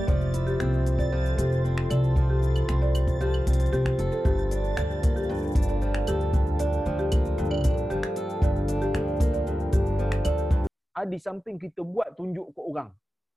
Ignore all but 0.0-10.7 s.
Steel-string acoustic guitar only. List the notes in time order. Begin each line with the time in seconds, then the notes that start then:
Already playing: G2 A#3 E4 G4
0.08 F3
0.34 E4
0.60 C4
1.12 F3
1.38 C4
1.64 C4
1.90 A4
2.16 F3
2.42 E4
2.68 C4
3.20 F3
3.47 C4
3.73 C4
3.99 A4
4.25 G2
4.51 D4
4.77 F3
5.03 A#3
5.29 G2
5.56 D4
5.81 F3
6.08 A4
6.34 G2
6.60 D4
6.86 F3
7.12 A#3
7.38 G2
7.64 D4
7.91 F3
8.17 A4
8.43 G2
8.69 D4
8.95 F3
9.21 A#3
9.47 G2
9.73 D4
9.99 F3
10.25 A4
10.51 G2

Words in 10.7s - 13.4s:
Ah, di samping kita buat tunjuk ke orang.